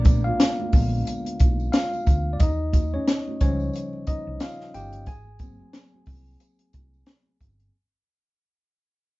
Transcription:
Already playing: A#1 D3 G#3 A#3 B3 D4 A#4 D5
0.04 kick, closed hi-hat, tambourine, high conga
0.24 F4 F5, high conga
0.40 snare, closed hi-hat, tambourine
0.60 muted conga, high conga
0.73 A#1 D3 G#3 B3, kick, open hi-hat, tambourine, low conga
1.05 closed hi-hat, tambourine, muted conga
1.25 closed hi-hat, muted conga
1.40 B1, kick, closed hi-hat, tambourine, high conga
1.60 tambourine
1.72 F4 F5, snare, closed hi-hat, tambourine
1.92 tambourine, muted conga
2.06 D2, kick, closed hi-hat, tambourine, low conga
2.33 D5
2.40 D#2 D#4 D#5, kick, closed hi-hat, tambourine, muted conga, low conga
2.73 kick, closed hi-hat, tambourine, high conga
2.93 C#4 C#5, high conga
3.07 snare, closed hi-hat, tambourine
3.28 muted conga, high conga
3.41 C#2 C#3 F3 G3 C#4 C5 C#5, kick, closed hi-hat, tambourine, low conga
3.60 tambourine
3.73 closed hi-hat, tambourine, muted conga
3.93 muted conga
4.07 D#4 D#5, muted fingered electric bass stroke, kick, closed hi-hat, tambourine, high conga
4.27 C2
4.40 F4 F5, snare, closed hi-hat, tambourine
4.60 snare
4.74 G1 G4 G5, closed hi-hat, tambourine, low conga
4.93 closed hi-hat, tambourine
5.06 G#1 G#4 G#5, kick, closed hi-hat, tambourine, muted conga, low conga
5.25 muted conga
5.39 F#3 A#3 C4, kick, closed hi-hat, tambourine, high conga
5.59 high conga
5.73 snare, closed hi-hat, tambourine
5.94 high conga
6.06 C2, kick, open hi-hat, tambourine, low conga
6.27 tambourine
6.40 closed hi-hat, tambourine, muted conga
6.59 closed hi-hat, muted conga
6.73 C2, kick, closed hi-hat, tambourine, high conga
6.94 tambourine
7.06 snare, closed hi-hat, tambourine, muted conga
7.26 muted conga
7.40 G1, kick, closed hi-hat, tambourine, low conga
7.60 closed hi-hat, tambourine

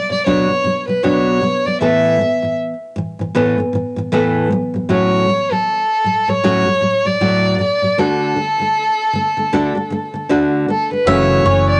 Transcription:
Already playing: F#3 D5
0.10 B2 F#3 D5
0.26 B2 F#3 B3 D4 F#4 C#5
0.49 B2 F#3
0.64 B2 F#3
0.88 B2 F#3 B4
1.03 B2 F#3 B3 D4 F#4 C#5
1.42 B2 F#3
1.65 B2 F#3 D5
1.81 A2 E3 A3 B3 A4 E5
2.19 A2 E3
2.42 A2 E3
2.96 A2 E3
3.19 A2 E3
3.35 A2 E3 A3 B3 A4
3.58 A2 E3
3.73 A2 E3
3.96 A2 E3
4.12 A2 E3 A3 B3 A4
4.51 A2 F#3
4.74 A2 F#3
4.89 A2 F#3 A3 C#4 F#4 C#5
5.27 A2 F#3
5.51 A2 F#3 A4
6.04 A2 F#3
6.28 A2 F#3 C#5
6.44 A2 F#3 A3 C#4 F#4
6.66 A2 F#3
6.81 A2 F#3
7.05 A2 F#3 D5
7.21 A2 F#3 A3 F#4
7.59 A2 F#3 D5
7.82 A2 F#3
7.98 D3 A3 D4 F#4 A4
8.36 D3 A3
8.59 D3 A3
9.13 D3 A3
9.37 D3 A3
9.53 D3 A3 D4 F#4
9.75 D3 A3
9.90 D3 A3
10.14 D3 A3
10.29 D3 A3 D4 F#4
10.68 D3 A3 A4
10.91 D3 A3 B4
11.05 F#1 F#2 C#3 E3 A3 C#4 F#4 A4 C#5 E5
11.45 F#1 E3 A3 C#4 F#4 C#5
11.70 D5

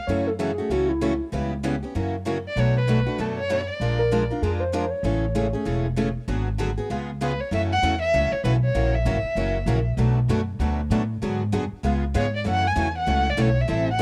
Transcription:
0.07 F#2 C#3 E3 F#3 A3 C#4 E4 F#4 A4 C#5
0.27 A4
0.39 C#3 E3 F#3 A3 C#4 E4 F#4 G#4 A4
0.58 A3 C#4 F#4
0.70 C#2 C#3 E3 F#3 A3 C#4 E4 F#4 A4
0.89 E4
1.01 C#3 E3 F#3 A3 C#4 E4 F#4 A4
1.32 C#2 C#3 E3 G3 B3 C#4 E4 G4 B4
1.64 C#3 E3 G3 B3 C#4 E4 G4 B4
1.83 B3 C#4 G4
1.95 F#2 C#3 E3 F#3 A#3 C#4 E4 F#4 A#4
2.25 C#3 E3 F#3 A#3 C#4 E4 F#4 A#4
2.48 D5
2.56 B1 B2 F#3 A3 D4 F#4 B4 C#5
2.78 B4
2.88 B2 F#3 A3 D4 F#4 B4
3.06 A3 D4 F#4
3.18 F#2 B2 F#3 A3 D4 F#4 A4 B4
3.40 C#5
3.50 B2 F#3 A3 D4 F#4 B4
3.70 D5
3.80 A#1 F3 G#3 D4 F4 A#4
3.99 A#4
4.12 F3 G#3 D4 F4 A#4
4.31 D4 F4 A#4
4.42 F2 F3 G#3 D4 F4 G#4 A#4
4.60 C5
4.73 F3 G#3 D4 F4 A#4
4.90 C#5
5.03 A1 C#3 E3 G#3 A3 C#4 E4 G#4 A4
5.35 C#3 E3 G#3 A3 C#4 E4 G#4 A4
5.53 A3 C#4 G#4
5.65 E1 C#3 E3 G#3 A3 C#4 E4 G#4 A4
5.96 C#3 E3 G#3 A3 C#4 E4 G#4 A4
6.28 G#1 D3 F#3 B3 F#4 G#4
6.58 D3 F#3 B3 F#4 G#4
6.78 B3 F#4 G#4
6.90 C#2 C#3 G#3 B3 F4 G#4
7.21 C#3 G#3 B3 F4 G#4 B4
7.40 C#5
7.51 F#2 C#3 E3 F#3 A3 C#4 E4 F#4 A4 E5
7.72 F#5
7.82 E2 C#3 E3 F#3 A3 C#4 E4 F#4 A4
8.02 E5
8.13 C#2 C#3 E3 F#3 A3 C#4 E4 F#4 A4
8.32 C#5, muted upright bass stroke
8.44 B1 C#3 E3 F#3 A3 C#4 E4 F#4 A4 B4
8.65 C#5
8.74 A#1 C#3 E3 F#3 A#3 C#4 E4 F#4 A#4
8.95 E5
9.05 G#1 C#3 E3 F#3 A#3 C#4 E4 F#4 A#4
9.23 muted upright bass stroke
9.35 F#1 C#3 E3 F#3 A#3 C#4 E4 F#4 A#4
9.66 A#1 C#3 E3 F#3 A#3 C#4 E4 F#4 A#4
9.97 B1 B2 F#3 A3 D4 F#4 B4
10.28 F#2 B2 F#3 A3 D4 F#4 B4
10.59 D2 B2 F#3 A3 D4 F#4 B4
10.90 A2 B2 F#3 A3 D4 F#4 B4
11.22 G#2 D3 F#3 B3 F#4 G#4
11.52 F#2 D3 F#3 B3 F#4 G#4
11.72 muted upright bass stroke
11.83 C#2 C#3 G#3 B3 F4 G#4
12.14 G#2 C#3 G#3 B3 F4 G#4 C#5
12.36 D5
12.44 F#2 C#3 E3 F#3 A3 C#4 E4 F#4 A4
12.49 F#5
12.67 G#5
12.76 E2 C#3 E3 F#3 A3 C#4 E4 F#4 A4
12.98 F#5
13.06 C#2 C#3 E3 F#3 A3 C#4 E4 F#4 A4
13.30 D5
13.37 B1 C#3 E3 F#3 A3 C#4 E4 F#4 A4
13.41 C#5
13.61 E5
13.68 A1 E3 G3 C4 E4 A4
13.91 F#5

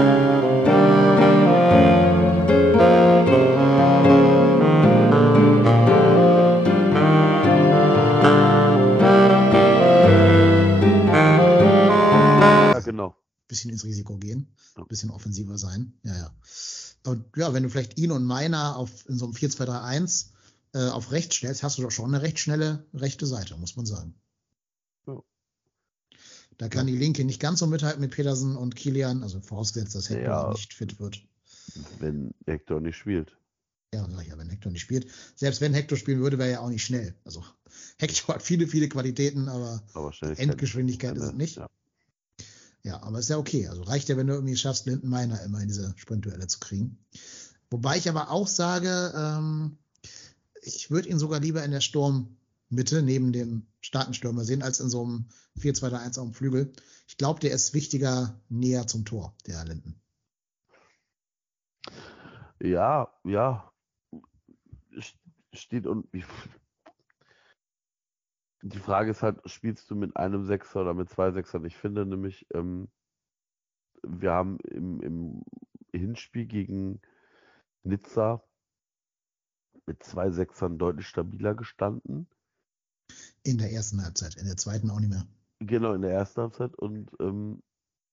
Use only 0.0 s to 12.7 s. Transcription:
Already playing: C3 C#3 G#3 D#4 G4 F5
0.42 C3
0.65 C3 D#3 G3 A#3 C4 D4 A#4 D5
1.17 D#3 A#3 D4
1.21 G3
1.46 F3
1.70 F2 D#3 A3 C#4 F4 C#5
2.48 C#4 G#4 C5
2.74 G#3 A#3 C#4 C5
2.79 F3
3.26 C#4 G#4 C5
3.31 C3
3.57 C#3
3.78 F3
4.04 C#4 G#4 C5
4.09 C#3
4.60 D#3
4.82 A#2 F3 G#3 D4 G4 C5 D5
5.11 D3
5.35 G#3 D4 G4
5.64 A#2
5.86 D3 F3 G#3 D4 G4
6.17 F3
6.65 G3 D4 F4
6.91 D#3 F4 G4 F5
7.43 C3 G3 D4 F4
7.72 D3
7.95 A#2
8.21 D3 G3 D4 F4
8.76 C3
8.99 C3 G3 A#3 C4 E4 A#4 E5
9.29 G3
9.51 G3 A#3 E4
9.80 F3
10.03 G2 G3 A#3 E4
10.07 E3
10.81 G#3 D#4 G4
11.07 F3 D#4 G4 F5
11.12 D#3
11.38 F3
11.59 G#3 D#4 G4
11.63 G3
11.89 G#3
12.12 D3 A3 C4 F#4 D5
12.38 G#3 C4 F#4

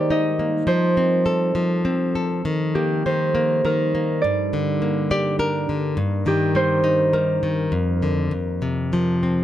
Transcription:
Already playing: D#3 G3 A#3 D#4 G4 G#4 A#4 C5 D5
0.10 D#4 D#5
0.39 A#3
0.67 F3 C4 A4 C5
0.97 C4
1.26 A4
1.55 F3
1.85 C4
2.15 A4
2.44 D#3 G3 D#4 A#4
2.75 A#3 G4
3.06 D#3 C5
3.35 A#3
3.65 D#3 A#4
3.95 A#3
4.22 G2 D4 D5
4.53 D3
4.82 A#3
5.11 G4 D5
5.39 D4 A#4
5.69 D3
5.97 G2 D#3 C4
6.26 D#3 G4
6.55 G3 C5
6.84 D#4
7.13 G3 A#4
7.43 D#3
7.72 F2
8.03 D3
8.31 F2
8.62 C3
8.93 F3
9.23 C4

